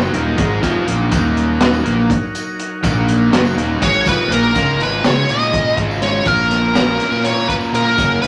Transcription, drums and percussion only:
0.02 tambourine
0.14 closed hi-hat
0.38 kick, closed hi-hat
0.51 tambourine
0.63 kick, snare, closed hi-hat, tambourine
0.88 closed hi-hat
1.12 kick, closed hi-hat, tambourine
1.25 tambourine
1.37 closed hi-hat
1.61 snare, closed hi-hat
1.73 tambourine
1.86 closed hi-hat
2.10 kick, closed hi-hat
2.23 tambourine
2.35 closed hi-hat, tambourine
2.59 closed hi-hat
2.83 kick, closed hi-hat, tambourine
2.97 tambourine
3.08 closed hi-hat, tambourine
3.33 snare, closed hi-hat
3.45 tambourine
3.58 closed hi-hat
3.69 tambourine
3.82 kick, closed hi-hat
4.06 kick, closed hi-hat, tambourine
4.32 closed hi-hat
4.55 kick, closed hi-hat, tambourine
4.80 closed hi-hat, tambourine
5.04 snare, closed hi-hat, tambourine
5.29 closed hi-hat
5.42 tambourine
5.53 kick, closed hi-hat
5.67 tambourine
5.77 kick, closed hi-hat
5.91 tambourine
6.02 snare, closed hi-hat, tambourine
6.16 tambourine
6.25 kick, closed hi-hat, tambourine
6.51 snare, closed hi-hat, tambourine
6.75 snare, closed hi-hat, tambourine
7.00 snare, closed hi-hat
7.12 tambourine
7.24 snare, closed hi-hat
7.36 tambourine
7.49 kick, closed hi-hat
7.61 tambourine
7.73 closed hi-hat, tambourine
7.86 tambourine
7.98 kick, closed hi-hat, tambourine
8.23 closed hi-hat

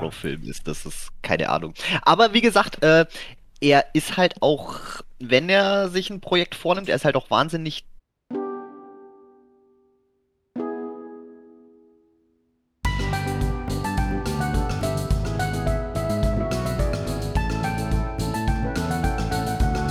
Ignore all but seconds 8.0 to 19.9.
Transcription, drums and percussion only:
12.84 kick, crash
12.99 cross-stick
13.12 closed hi-hat, high conga
13.27 closed hi-hat
13.41 kick, closed hi-hat
13.68 closed hi-hat, low conga
13.84 closed hi-hat
13.96 kick, closed hi-hat, high conga
14.11 high conga
14.26 cross-stick, closed hi-hat
14.39 closed hi-hat, high conga
14.54 kick, closed hi-hat
14.69 cross-stick
14.81 closed hi-hat, low conga
14.95 closed hi-hat, high conga
15.11 kick, closed hi-hat
15.25 cross-stick
15.38 closed hi-hat, high conga
15.53 closed hi-hat
15.67 kick, closed hi-hat
15.95 closed hi-hat
16.09 closed hi-hat
16.22 kick, closed hi-hat, high conga
16.37 high conga
16.51 cross-stick, closed hi-hat
16.65 closed hi-hat, high conga
16.79 kick, closed hi-hat
16.93 cross-stick
17.07 closed hi-hat, low conga
17.21 closed hi-hat, high conga
17.35 kick, closed hi-hat
17.50 cross-stick
17.62 closed hi-hat, high conga
17.78 closed hi-hat
17.91 kick, closed hi-hat
18.18 closed hi-hat, low conga
18.34 closed hi-hat
18.48 kick, closed hi-hat, high conga
18.63 high conga
18.76 cross-stick, closed hi-hat
18.89 closed hi-hat, high conga
19.04 kick, closed hi-hat
19.18 cross-stick
19.32 closed hi-hat, low conga
19.46 closed hi-hat, high conga
19.60 kick, closed hi-hat
19.75 cross-stick

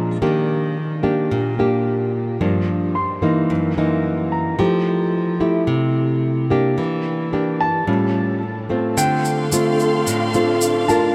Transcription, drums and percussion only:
8.98 shaker
9.25 shaker
9.52 shaker
9.80 shaker
10.07 shaker
10.34 shaker
10.61 shaker
10.89 shaker

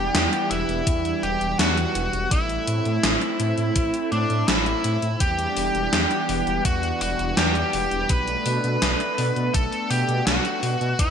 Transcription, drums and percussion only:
0.15 snare, closed hi-hat
0.33 closed hi-hat
0.51 closed hi-hat
0.69 closed hi-hat
0.87 kick, closed hi-hat
1.05 closed hi-hat
1.23 closed hi-hat
1.41 closed hi-hat
1.59 snare, closed hi-hat
1.77 closed hi-hat
1.95 closed hi-hat
2.13 closed hi-hat
2.31 kick, closed hi-hat
2.49 closed hi-hat
2.67 closed hi-hat
2.85 closed hi-hat
3.03 snare, closed hi-hat
3.21 closed hi-hat
3.40 closed hi-hat
3.58 closed hi-hat
3.76 kick, closed hi-hat
3.94 closed hi-hat
4.12 closed hi-hat
4.30 closed hi-hat
4.48 snare, closed hi-hat
4.66 closed hi-hat
4.84 closed hi-hat
5.02 closed hi-hat
5.20 kick, closed hi-hat
5.39 closed hi-hat
5.57 open hi-hat
5.75 closed hi-hat
5.93 snare, closed hi-hat
6.11 closed hi-hat
6.29 open hi-hat
6.47 closed hi-hat
6.65 kick, closed hi-hat
6.83 closed hi-hat
7.01 open hi-hat
7.19 closed hi-hat
7.37 snare, closed hi-hat
7.55 closed hi-hat
7.73 open hi-hat
7.91 closed hi-hat
8.09 kick, closed hi-hat
8.27 closed hi-hat
8.46 open hi-hat
8.64 closed hi-hat
8.82 snare, closed hi-hat
9.00 closed hi-hat
9.18 open hi-hat
9.36 closed hi-hat
9.54 kick, closed hi-hat
9.72 closed hi-hat
9.91 open hi-hat
10.09 closed hi-hat
10.27 snare, closed hi-hat
10.45 closed hi-hat
10.63 open hi-hat
10.81 closed hi-hat
10.99 kick, closed hi-hat

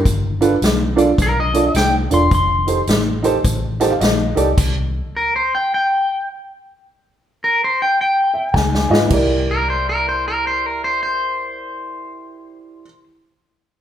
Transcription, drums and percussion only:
0.05 kick, closed hi-hat
0.42 closed hi-hat
0.62 snare, closed hi-hat
0.98 closed hi-hat
1.18 kick, snare, closed hi-hat
1.54 closed hi-hat
1.75 snare, closed hi-hat
2.11 closed hi-hat
2.31 kick, closed hi-hat
2.68 closed hi-hat
2.87 snare, closed hi-hat
3.24 closed hi-hat
3.44 kick, closed hi-hat
3.80 snare, closed hi-hat
4.01 snare, closed hi-hat
4.37 closed hi-hat
4.58 kick, closed hi-hat, crash
8.54 kick, snare
8.75 snare
8.94 snare
9.10 kick, crash

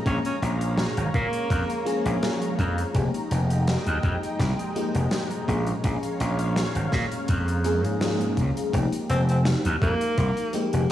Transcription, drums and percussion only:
0.06 kick, closed hi-hat
0.25 closed hi-hat
0.43 closed hi-hat
0.61 closed hi-hat
0.78 snare, closed hi-hat
0.97 closed hi-hat
1.14 kick, closed hi-hat
1.33 closed hi-hat
1.50 kick, closed hi-hat
1.70 closed hi-hat
1.87 closed hi-hat
2.06 closed hi-hat
2.23 snare, closed hi-hat
2.42 closed hi-hat
2.59 kick, closed hi-hat
2.78 closed hi-hat
2.95 kick, closed hi-hat
3.14 closed hi-hat
3.31 closed hi-hat
3.50 closed hi-hat
3.68 snare, closed hi-hat
3.86 closed hi-hat
4.03 kick, closed hi-hat
4.23 closed hi-hat
4.39 kick, snare, closed hi-hat
4.59 closed hi-hat
4.76 closed hi-hat
4.95 closed hi-hat
5.11 snare, closed hi-hat
5.31 closed hi-hat
5.48 kick, closed hi-hat
5.67 closed hi-hat
5.84 kick, closed hi-hat
6.03 closed hi-hat
6.20 closed hi-hat
6.39 closed hi-hat
6.56 snare, closed hi-hat
6.75 closed hi-hat
6.92 kick, snare, closed hi-hat
7.12 closed hi-hat
7.28 kick, closed hi-hat
7.48 closed hi-hat
7.64 closed hi-hat
7.84 closed hi-hat
8.01 snare, closed hi-hat
8.21 closed hi-hat
8.37 kick, closed hi-hat
8.57 closed hi-hat
8.73 kick, closed hi-hat
8.93 closed hi-hat
9.10 closed hi-hat
9.29 closed hi-hat
9.45 snare, closed hi-hat
9.65 closed hi-hat
9.82 kick, closed hi-hat
10.01 closed hi-hat
10.18 kick, closed hi-hat
10.37 closed hi-hat
10.53 closed hi-hat
10.73 closed hi-hat

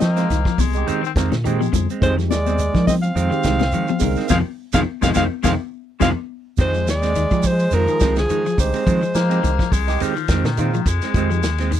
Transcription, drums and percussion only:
0.00 snare, closed hi-hat, high conga, shekere
0.17 snare, closed hi-hat, shekere
0.30 snare, closed hi-hat, shekere
0.45 kick, snare, shekere
0.58 kick, open hi-hat, high conga, low conga, shekere
0.73 closed hi-hat, shekere
0.87 closed hi-hat, shekere
1.05 shekere
1.16 kick, snare, closed hi-hat, shekere
1.32 snare, high conga, shekere
1.45 closed hi-hat, shekere
1.61 high conga, shekere
1.73 kick, closed hi-hat, low conga, shekere
1.90 closed hi-hat, shekere
2.02 kick, closed hi-hat, low conga, shekere
2.19 snare, shekere
2.31 snare, closed hi-hat, high conga, shekere
2.46 closed hi-hat, high conga, shekere
2.59 closed hi-hat, shekere
2.75 kick, snare, shekere
2.87 kick, open hi-hat, high conga, low conga, shekere
3.03 closed hi-hat, shekere
3.17 closed hi-hat, shekere
3.32 shekere
3.44 kick, snare, closed hi-hat, shekere
3.59 snare, high conga, shekere
3.72 closed hi-hat, shekere
3.88 high conga, shekere
4.00 kick, open hi-hat, low conga, shekere
4.16 snare, shekere
4.29 kick, snare, high conga, shekere
4.73 kick, snare, high conga, shekere
5.03 kick, snare, high conga, shekere
5.15 kick, snare, high conga, shekere
5.44 kick, snare, high conga, shekere
6.00 kick, snare, high conga, shekere
6.57 kick, crash, shekere
6.74 shekere
6.88 snare, ride bell, shekere
7.03 snare, ride bell, shekere
7.15 ride bell, shekere
7.31 kick, shekere
7.43 kick, open hi-hat, shekere
7.59 ride bell, shekere
7.71 ride bell, shekere
7.88 shekere
8.00 kick, snare, ride bell, shekere
8.16 snare, ride bell, shekere
8.30 ride bell, shekere
8.46 shekere
8.58 kick, open hi-hat, shekere
8.74 ride bell, shekere
8.87 kick, ride bell, shekere
9.03 shekere
9.15 snare, ride bell, shekere
9.31 ride bell, shekere
9.44 ride bell, shekere
9.59 kick, snare, shekere
9.72 kick, open hi-hat, shekere
9.88 snare, ride bell, shekere
10.00 ride bell, shekere
10.16 shekere
10.28 kick, snare, ride bell, shekere
10.45 snare, shekere
10.57 ride bell, shekere
10.74 shekere
10.86 kick, ride bell, shekere
11.02 snare, ride bell, shekere
11.14 kick, ride bell, shekere
11.31 shekere
11.43 snare, ride bell, shekere
11.58 snare, ride bell, shekere
11.72 ride bell, shekere

